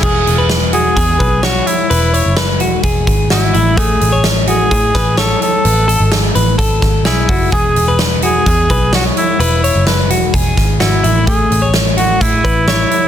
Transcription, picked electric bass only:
\new Staff \with { instrumentName = "Picked electric bass" } { \clef bass \time 4/4 \key e \major \tempo 4 = 128 e,,8 e,,4. e,8 b,,4 r8 | e,,8. fis,,8. e,,8 e,,8 gis,,8 gis,,8 a,,8~ | a,,8 a,,4. a,8 a,,4 r8 | a,,8. gis,,8. a,,8 r8 gis,,8 b,,8 fis,,8 |
e,,8 e,,4. e,8 b,,4 r8 | e,,8. fis,,8. e,,8 e,,8 gis,,8 gis,,8 a,,8~ | a,,8 a,,4. a,8 a,,4 r8 | }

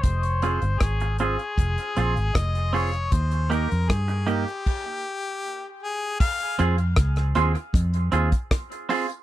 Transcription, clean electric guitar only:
\new Staff \with { instrumentName = "Clean electric guitar" } { \time 4/4 \key f \minor \tempo 4 = 78 r8 <c' f' aes'>8 r8 <c' f' aes'>8 r8 <c' f' aes'>8 r8 <c' f' aes'>8 | r8 <bes ees' g'>8 r8 <bes ees' g'>8 r2 | r8 <c' f' aes'>8 r8 <c' f' aes'>8 r8 <c' f' aes'>8 r8 <c' f' aes'>8 | }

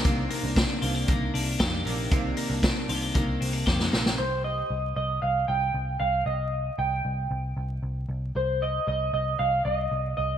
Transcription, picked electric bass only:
\new Staff \with { instrumentName = "Picked electric bass" } { \clef bass \time 4/4 \key c \minor \tempo 4 = 115 c,8 r16 c,8 r16 c,8 c,8 c,8 f,8 bes,,8 | c,8 r16 c,8 r16 c,8 c,8 c,8 f,8 bes,,8 | c,4 c,8 c,8 c,8 c,8 c,8 c,8 | c,4 c,8 c,8 c,8 c,8 c,8 c,8 |
c,4 c,8 c,8 c,8 c,8 c,8 c,8 | }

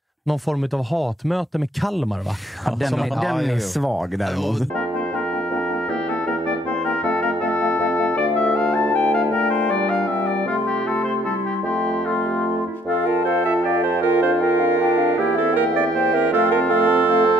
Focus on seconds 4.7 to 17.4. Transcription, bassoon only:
\new Staff \with { instrumentName = "Bassoon" } { \clef bass \time 3/4 \key f \major \tempo 4 = 157 f,4 f,4 f,4 | e,4 e,4 e,4 | f,4 f,4 f,4 | d,2. |
bes,2. | c2. | f,2~ f,8 r8 | f,2.~ |
f,2. | e,2. | f,2. | }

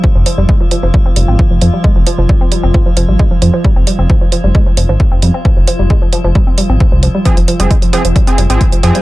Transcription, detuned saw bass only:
\new Staff \with { instrumentName = "Detuned saw bass" } { \clef bass \time 4/4 \key f \minor \tempo 4 = 133 r16 f,,16 r16 f,,16 r8. f,,16 r8 f,,16 aes,,16 r16 f,,16 f,16 r16 | r16 f,,16 r16 f,,16 r8. f,,16 r8 f,,16 aes,,16 r16 f,,16 f,16 r16 | r16 f,,16 r16 f,,16 r8. f,,16 r8 f,,16 aes,,16 r16 f,,16 f,16 r16 | r16 f,,16 r16 f,,16 r8. f,,16 r8. aes,,16 r16 c,16 r8 |
r16 f,,16 r16 f,,16 r8. f,,16 r8 f,,16 aes,,16 r16 f,,16 f,16 r16 | }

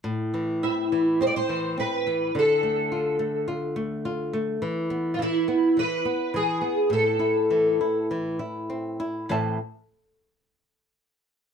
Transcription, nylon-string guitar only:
\new Staff \with { instrumentName = "Nylon-string guitar" } { \time 4/4 \key a \minor \tempo 4 = 104 a,8 e8 c'8 e8 c'8 e8 c'8 e8 | d8 a8 f'8 a8 f'8 a8 f'8 a8 | e8 b8 e8 b8 e8 b8 e8 b8 | a,8 e'8 e8 e'8 e8 e'8 c'8 e'8 |
<a, e c' a' e'' a''>8 r2. r8 | }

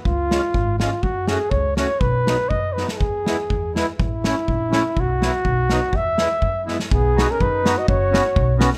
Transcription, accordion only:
\new Staff \with { instrumentName = "Accordion" } { \time 2/4 \key e \major \tempo 4 = 124 r8 <gis cis' eis'>8 r8 <gis cis' eis'>8 | r8 <a cis' fis'>8 r8 <a cis' fis'>8 | r8 <fis b dis'>8 r8 <fis b dis'>8 | r8 <gis b e'>8 r8 <gis b e'>8 |
r8 <a cis' e'>8 r8 <a cis' e'>8 | r8 <fis b e'>8 r8 <fis b dis'>8 | r8 <gis b e'>8 r8 <gis b e'>8 | \key b \major r8 <b dis' fis'>8 r8 <b dis' fis'>8 |
r8 <b cis' fis'>8 r8 <b cis' fis'>8 | }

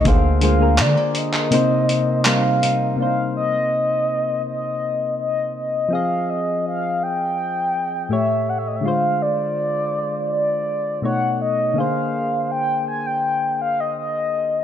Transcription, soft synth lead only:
\new Staff \with { instrumentName = "Soft synth lead" } { \time 4/4 \key c \minor \tempo 4 = 82 f''8 f''8 d''8 ees''4. f''4 | f''8 ees''4. ees''4 ees''8 ees''8 | f''8 ees''8 f''8 g''4. e''8 fis''32 e''32 ees''32 e''32 | f''8 d''4. d''4 fis''8 dis''8 |
f''4 g''8 aes''16 g''8. f''16 ees''16 ees''4 | }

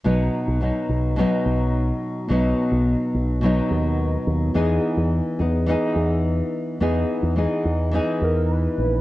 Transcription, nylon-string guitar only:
\new Staff \with { instrumentName = "Nylon-string guitar" } { \time 4/4 \key b \major \tempo 4 = 107 <b, fis b dis'>4 <b, fis b dis'>4 <b, fis b dis'>2 | <b, fis b dis'>2 <b, fis b dis'>2 | <e b dis' gis'>4. <b dis' gis'>8 <e b dis' gis'>2 | <e b dis' gis'>4 <e b dis' gis'>4 <e b dis' gis'>2 | }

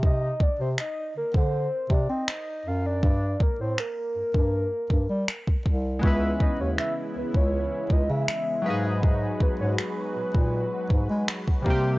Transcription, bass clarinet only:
\new Staff \with { instrumentName = "Bass clarinet" } { \clef bass \time 4/4 \key aes \major \tempo 4 = 80 c8 r16 c16 r8 d16 d8 r16 c16 c'16 r8 ges,8 | g,8 r16 a,16 r8 g,16 g,8 r16 g,16 g16 r8 c,8 | des,8 r16 ees,16 r8 des,16 des,8 r16 des,16 des16 r8 aes,8~ | aes,8 r16 aes,16 r8 bes,16 bes,8 r16 aes,16 aes16 r8 c8 | }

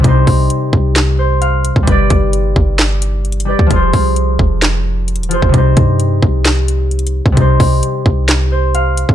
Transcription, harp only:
\new Staff \with { instrumentName = "Harp" } { \time 4/4 \key c \minor \tempo 4 = 131 << { r2 r8 c''8 f''4 | r1 | r1 | r1 |
r2 r8 c''8 f''4 | } \\ { <c g ees' c''>1 | <g g' b' d''>2.~ <g g' b' d''>8 <g g' b' d''>8 | <f f' aes' c''>2.~ <f f' aes' c''>8 <f f' aes' c''>8 | <c g ees' c''>1 |
<c g ees' c''>1 | } >> }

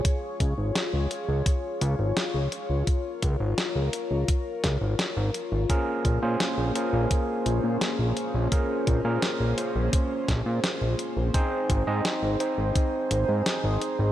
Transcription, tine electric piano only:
\new Staff \with { instrumentName = "Tine electric piano" } { \time 4/4 \key bes \minor \tempo 4 = 85 r1 | r1 | <des' f' aes' bes'>8. <des' f' aes' c''>8. <des' f' aes' bes'>2~ <des' f' aes' bes'>8 | <des' f' aes' bes'>8. <des' f' aes' bes'>8. <des' f' aes' c''>2~ <des' f' aes' c''>8 |
<c' ees' aes' c''>8. <c' ees' aes' ees''>8. <c' ees' aes' c''>2~ <c' ees' aes' c''>8 | }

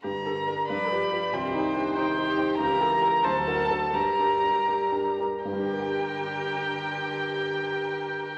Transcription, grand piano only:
\new Staff \with { instrumentName = "Grand piano" } { \time 6/8 \key g \minor \tempo 4. = 83 g,8 <d' g' bes'>8 <d' g' bes'>8 g,8 <f' g' b'>8 <f' g' b'>8 | c,8 <ees' g' c''>8 <ees' g' c''>8 <ees' g' c''>8 <ees' g' c''>8 <ees' g' c''>8 | cis,8 <e' g' ais'>8 <e' g' ais'>8 d,8 <d' fis' a'>8 <d' fis' a'>8 | g,8 <d' g' bes'>8 <d' g' bes'>8 <d' g' bes'>8 <d' g' bes'>8 <d' g' bes'>8 |
<g, g d' g' bes' g''>2.~ | <g, g d' g' bes' g''>2. | }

